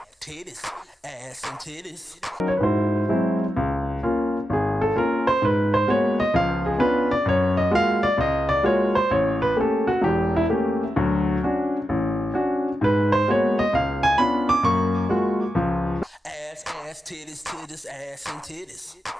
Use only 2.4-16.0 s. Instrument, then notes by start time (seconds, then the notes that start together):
grand piano
2.48 C#5
2.57 G#2 B4
2.63 E4 F#4 C5
3.09 F#3 G#3 C4 E4
3.57 C#2
4.03 A#3 C#4 F4
4.50 G#1 G#4
4.81 A4
4.96 A#3 C#4 F4 A#4
5.27 C5
5.42 G#2 B4
5.74 C5
5.87 G#3 A#3 B3 F#4 C#5
6.20 D#5
6.34 C#2 F3 F5
6.66 G#4
6.78 B3 C#4 D4 F4 B4
7.11 D5
7.26 F#2 C#5
7.57 D#5
7.71 G#3 A#3 F4 F#4
7.75 F5
8.03 D5
8.18 C#2 D#5
8.49 D5
8.63 G#3 A#3 F4 F#4 C#5
8.95 C5
9.11 A1 C#5
9.42 B4
9.56 A3 A#3 C#4 G4
9.61 A4
9.87 F#4
10.01 E1 E2 G4
10.36 E4
10.50 A3 A#3 C#4 G4
10.96 D2 F#3
11.43 C#4 D4 F#4
11.89 A1
12.34 C#4 D4 F#4
12.81 G#2 B4
13.12 C5
13.28 G#3 A#3 B3 F#4 C#5
13.59 D#5
13.73 C#2 F5
14.03 G#5
14.18 B3 C#4 D4 F4 B5
14.49 D6
14.63 F#2 A#3 C#6
15.09 G#3 A#3 F4 F#4
15.55 C#2 F3